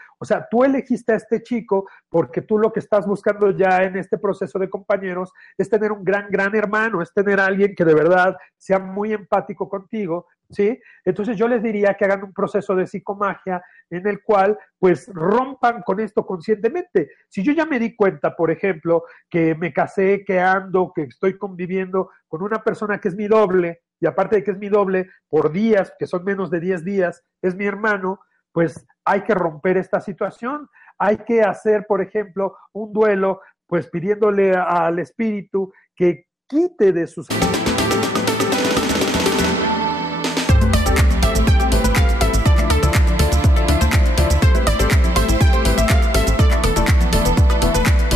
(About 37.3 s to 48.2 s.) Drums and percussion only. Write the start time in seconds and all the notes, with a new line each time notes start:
37.42 snare, closed hi-hat, low conga, shaker
37.54 kick, snare, closed hi-hat, shaker
37.66 snare, closed hi-hat, high conga, shaker
37.78 snare, open hi-hat, high conga
37.91 snare, closed hi-hat, shaker
38.03 kick, snare, closed hi-hat, shaker
38.15 snare, closed hi-hat, high woodblock, shaker
38.27 snare, open hi-hat
38.40 snare, closed hi-hat, high woodblock, shaker
38.52 kick, snare, closed hi-hat, shaker
38.58 snare
38.65 snare, closed hi-hat, shaker
38.71 snare
38.76 kick, snare, open hi-hat, high bongo, high conga, high woodblock
38.83 snare
38.89 snare, closed hi-hat, high conga, shaker
38.95 snare
39.01 kick, snare, closed hi-hat, shaker
39.08 snare
39.14 snare, closed hi-hat, low conga, shaker
39.20 snare
39.25 snare, open hi-hat, high bongo
39.32 snare
39.38 snare, closed hi-hat, low conga, shaker
39.44 snare
40.24 snare
40.37 snare
40.49 kick, closed hi-hat, shaker
40.61 closed hi-hat, high conga, shaker
40.73 open hi-hat, high bongo, high woodblock
40.86 closed hi-hat, shaker
40.98 kick, clap, closed hi-hat, shaker
41.10 closed hi-hat, low conga, shaker
41.22 open hi-hat, high bongo, high conga
41.35 closed hi-hat, shaker
41.47 kick, closed hi-hat, shaker
41.60 closed hi-hat, shaker
41.72 open hi-hat
41.84 closed hi-hat, high conga, shaker
41.96 kick, clap, closed hi-hat, shaker
42.09 closed hi-hat, shaker
42.21 open hi-hat
42.33 closed hi-hat, high bongo, shaker
42.46 kick, closed hi-hat, shaker
42.58 clap, closed hi-hat, high conga, shaker
42.70 open hi-hat, high bongo, high woodblock
42.83 closed hi-hat, shaker
42.95 kick, clap, closed hi-hat, shaker
43.07 closed hi-hat, low conga, shaker
43.19 open hi-hat, high conga
43.32 closed hi-hat, shaker
43.44 kick, closed hi-hat, shaker
43.56 closed hi-hat, shaker
43.68 open hi-hat
43.81 closed hi-hat, high conga, shaker
43.93 kick, clap, closed hi-hat, shaker
44.06 closed hi-hat, shaker
44.18 open hi-hat
44.30 closed hi-hat, shaker
44.42 kick, closed hi-hat, shaker
44.55 closed hi-hat, high conga, shaker
44.67 open hi-hat, high bongo, high woodblock
44.79 closed hi-hat, shaker
44.91 kick, clap, closed hi-hat, shaker
45.04 closed hi-hat, low conga, shaker
45.16 open hi-hat, high bongo, high conga
45.29 closed hi-hat, shaker
45.41 kick, closed hi-hat, shaker
45.53 closed hi-hat, shaker
45.65 open hi-hat
45.78 closed hi-hat, high conga, shaker
45.90 kick, clap, closed hi-hat, shaker
46.02 closed hi-hat, shaker
46.14 open hi-hat
46.27 closed hi-hat, high bongo, shaker
46.39 kick, closed hi-hat, shaker
46.51 clap, closed hi-hat, high conga, shaker
46.63 open hi-hat, high bongo, high woodblock
46.76 closed hi-hat, shaker
46.88 kick, clap, closed hi-hat, shaker
47.00 closed hi-hat, low conga, shaker
47.12 open hi-hat, high conga
47.25 closed hi-hat, shaker
47.37 kick, closed hi-hat, shaker
47.50 closed hi-hat, high woodblock, shaker
47.62 open hi-hat
47.74 closed hi-hat, high conga, shaker
47.86 kick, clap, closed hi-hat, shaker
47.99 closed hi-hat, shaker
48.11 open hi-hat